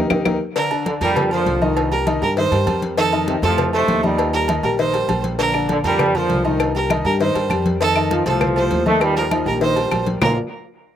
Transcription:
0.10 upright bass D#2, grand piano D#4 G4 A#4, cowbell, high conga, high timbale, claves
0.25 upright bass D#2, grand piano D#4 G4 A#4, cowbell, high conga, high timbale, claves
0.56 grand piano D3 D4 D5, fiddle A#4, cowbell, high conga, low agogo
0.71 grand piano D3 D4 D5, high conga, low agogo
0.86 trombone section D3, cowbell, high conga, low agogo
1.01 upright bass F2, trombone section A#2 D3 G3, grand piano F3 F4 A#4, fiddle A#4, cowbell, high conga, low agogo
1.16 cowbell, high conga, low conga, low agogo
1.31 trombone section A#2 D3 F3, grand piano F3 F4 A#4, fiddle C5, high conga, low agogo
1.46 upright bass C2, cowbell, high conga
1.61 trombone section G2 A#2 D#3, grand piano D#3 D#4 D#5, high conga, low agogo
1.77 cowbell, high conga, low agogo
1.92 grand piano G3 G4 A#4, fiddle A#4, high conga, low agogo
2.07 grand piano D#3 D#4 D#5, cowbell, high conga, low agogo
2.22 upright bass G2, grand piano G3 G4 A#4, fiddle A#4, high conga, low agogo
2.37 grand piano D#3 D#4 D#5, fiddle C5, cowbell, high conga
2.51 upright bass G2, grand piano G3 G4 A#4, cowbell, high conga, low agogo
2.67 upright bass F2, grand piano G3 G4 A#4, cowbell, high conga, low agogo
2.82 cowbell, high conga
2.97 grand piano D#3 D#4 D#5, fiddle A4, cowbell, high conga, low agogo
3.12 grand piano D#3 D#4 D#5, low agogo
3.28 trombone section C3, cowbell, high conga, low agogo
3.42 upright bass F2, trombone section A2 C3 F3, grand piano A3 A4 C5, fiddle A4, cowbell, high conga, low agogo
3.58 cowbell, high conga, low conga, low agogo
3.73 trombone section C3 D#3 A3, grand piano A3 A4 C5, fiddle C5, high conga, low agogo
3.88 upright bass D#2, cowbell, high conga
4.03 trombone section A#2 D#3 G3, grand piano D#3 D#4 D#5, high conga, low agogo
4.18 cowbell, low agogo
4.33 grand piano G3 G4 A#4, fiddle A#4, high conga, low agogo
4.48 grand piano D#3 D#4 D#5, cowbell, high conga, low agogo
4.63 upright bass A#1, grand piano G3 G4 A#4, fiddle A#4, high conga, low agogo
4.79 grand piano D#3 D#4 D#5, fiddle C5, cowbell, high conga
4.93 grand piano G3 G4 A#4, cowbell, high conga, low agogo
5.08 upright bass A#1, grand piano G3 G4 A#4, cowbell, high conga, low agogo
5.24 cowbell, high conga
5.39 grand piano D3 D4 D5, fiddle A#4, cowbell, low agogo
5.54 grand piano D3 D4 D5, high conga, low agogo, claves
5.69 trombone section D3, cowbell, high conga, low agogo
5.84 upright bass F2, trombone section A#2 D3 G3, grand piano F3 F4 A#4, fiddle A#4, cowbell, high conga, low agogo
5.99 cowbell, high conga, low conga, low agogo, claves
6.15 trombone section A#2 D3 F3, grand piano F3 F4 A#4, fiddle C5, high conga, low conga, low agogo
6.29 upright bass C2, cowbell, high conga
6.45 trombone section G2 A#2 D#3, grand piano D#3 D#4 D#5, high conga, low agogo
6.60 cowbell, low agogo, claves
6.75 grand piano G3 G4 A#4, fiddle A#4, high conga, low agogo
6.90 grand piano D#3 D#4 D#5, cowbell, high conga, low agogo, claves
7.04 upright bass G2, grand piano G3 G4 A#4, fiddle A#4, high conga, low agogo
7.20 grand piano D#3 D#4 D#5, fiddle C5, cowbell, high conga
7.35 upright bass G2, grand piano G3 G4 A#4, cowbell, high conga, low agogo
7.49 upright bass F2, grand piano G3 G4 A#4, cowbell, high conga, low agogo, claves
7.66 cowbell, high conga
7.81 grand piano D#3 D#4 D#5, fiddle A4, cowbell, high conga, low agogo
7.96 grand piano D#3 D#4 D#5, high conga, low agogo, claves
8.11 trombone section F3, cowbell, high conga, low agogo
8.26 upright bass C2, trombone section A2 C3 F3, grand piano A3 A4 C5, fiddle A4, cowbell, high conga, low agogo
8.41 cowbell, high conga, low conga, low agogo, claves
8.56 grand piano A3 A4 C5, fiddle C5, high conga, low agogo
8.70 upright bass D#2, cowbell, high conga
8.86 grand piano D#3 D#4 D#5, trombone section A3, high conga, low agogo
9.01 trombone section A#2 D#3 G3, cowbell, low agogo, claves
9.16 trombone section F3, grand piano G3 G4 A#4, fiddle A#4, high conga, low agogo
9.31 grand piano D#3 D#4 D#5, trombone section F3, cowbell, high conga, low agogo, claves
9.46 upright bass A#1, trombone section G2 A#2 D#3, grand piano G3 G4 A#4, fiddle A#4, high conga, low agogo
9.61 grand piano D#3 D#4 D#5, fiddle C5, cowbell, high conga
9.76 grand piano G3 G4 A#4, cowbell, high conga, low agogo
9.91 upright bass A#1, grand piano G3 G4 A#4, cowbell, high conga, low timbale, low agogo, claves
10.06 cowbell, high conga
10.21 upright bass A#1, trombone section A#2, grand piano A#3 F4 A#4 D5 F5 A#5, fiddle A#4, low bongo, low conga, low timbale, claves

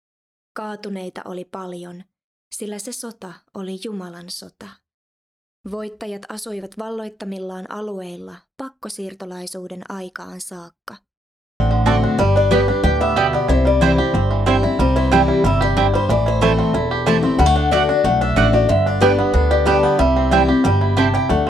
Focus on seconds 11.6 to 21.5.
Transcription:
Already playing: upright bass A1, steel-string acoustic guitar A2 F#5, five-string banjo C4 D4
11.71 five-string banjo D3
11.86 steel-string acoustic guitar D3 A3 C4 F#4, mandolin C4 F#4 D5 A5, five-string banjo C4
12.04 five-string banjo D4
12.19 upright bass G1, steel-string acoustic guitar G2 D5, five-string banjo G3
12.36 five-string banjo D4, steel-string acoustic guitar D5
12.51 steel-string acoustic guitar G3 B3 D4 G4 B4, mandolin B3 G4 D5 G5, five-string banjo G4
12.68 five-string banjo D4, steel-string acoustic guitar D4 G4
12.83 upright bass D2, steel-string acoustic guitar A2 G5, five-string banjo G4
13.01 five-string banjo B3, steel-string acoustic guitar E5
13.16 steel-string acoustic guitar B2, mandolin B3 G4 D5 G5, five-string banjo G4
13.33 five-string banjo B3, steel-string acoustic guitar D5
13.48 upright bass C2, steel-string acoustic guitar C3 C5, five-string banjo E4
13.65 five-string banjo G3, steel-string acoustic guitar D5
13.81 steel-string acoustic guitar E3 G3 C4 E4 C5, mandolin C4 E4 C5 G5, five-string banjo E4
13.98 steel-string acoustic guitar C4 E4, five-string banjo G4
14.14 upright bass G1, steel-string acoustic guitar G2, five-string banjo C4
14.31 five-string banjo E3
14.46 steel-string acoustic guitar E3 G3 C4 E4, mandolin C4 E4 C5 G5, five-string banjo C4
14.63 steel-string acoustic guitar C4 E4, five-string banjo E4
14.79 upright bass C2, steel-string acoustic guitar C3 C5, five-string banjo G3
14.96 five-string banjo E4, steel-string acoustic guitar C5
15.11 steel-string acoustic guitar E3 G3 C4 E4 G4, five-string banjo G3, mandolin C4 E4 C5 G5
15.28 five-string banjo E4
15.44 upright bass G1, steel-string acoustic guitar C3 E5, five-string banjo G3
15.61 five-string banjo G4, steel-string acoustic guitar D5
15.77 steel-string acoustic guitar G2, mandolin C4 E4 C5 G5, five-string banjo E4
15.94 five-string banjo G3, steel-string acoustic guitar C5
16.09 upright bass A1, steel-string acoustic guitar A2 D5, five-string banjo E3
16.26 five-string banjo E4, steel-string acoustic guitar C5
16.41 steel-string acoustic guitar E3 A3 C4 E4 A4, mandolin A3 E4 C5 A5, five-string banjo A3
16.59 five-string banjo C4
16.74 upright bass E1, steel-string acoustic guitar E2, five-string banjo E4
16.91 five-string banjo G4
17.06 steel-string acoustic guitar E3 A3 C4 E4, mandolin A3 E4 C5 A5, five-string banjo A3
17.23 five-string banjo C4, steel-string acoustic guitar C4 E4
17.38 upright bass D2, steel-string acoustic guitar D3 F#5, five-string banjo G3
17.46 five-string banjo A3
17.56 five-string banjo D4, steel-string acoustic guitar F#5
17.71 steel-string acoustic guitar D3 A3 D4 F#4 D5, mandolin A3 F#4 D5 F#5, five-string banjo A3
17.89 five-string banjo D4, steel-string acoustic guitar D4 F#4
18.04 upright bass B1, steel-string acoustic guitar A2 F#5, five-string banjo A3
18.21 five-string banjo D4, steel-string acoustic guitar E5
18.36 upright bass A1, steel-string acoustic guitar D3 A3 D4 F#4, mandolin A3 F#4 D5 F#5, five-string banjo D4
18.53 five-string banjo A3, steel-string acoustic guitar D4 F#4 D5
18.69 upright bass G1, steel-string acoustic guitar G2 E5, five-string banjo D3
18.86 five-string banjo D4, steel-string acoustic guitar D5
19.01 steel-string acoustic guitar G3 B3 D4 G4 B4, five-string banjo G3, mandolin B3 G4 D5 G5
19.18 five-string banjo B3, steel-string acoustic guitar D4 G4
19.34 upright bass D2, steel-string acoustic guitar D3, five-string banjo D4
19.51 five-string banjo G4, steel-string acoustic guitar D5
19.66 steel-string acoustic guitar G3 B3 D4 G4 A5, five-string banjo G3, mandolin B3 G4 D5 G5
19.83 five-string banjo B3, steel-string acoustic guitar G5
19.99 upright bass C2, steel-string acoustic guitar C3 E5, five-string banjo G3
20.16 five-string banjo C4
20.31 steel-string acoustic guitar E3 G3 C4 E4 G5, mandolin C4 E4 C5 G5, five-string banjo E4
20.48 steel-string acoustic guitar C4 E4, five-string banjo G4
20.64 upright bass G1, steel-string acoustic guitar B2 G5, five-string banjo G3
20.81 five-string banjo E4
20.97 steel-string acoustic guitar C3 A5, mandolin C4 E4 C5 G5, five-string banjo G4
21.14 five-string banjo E4, steel-string acoustic guitar G5
21.29 upright bass D2, steel-string acoustic guitar D3 F#5, five-string banjo A3

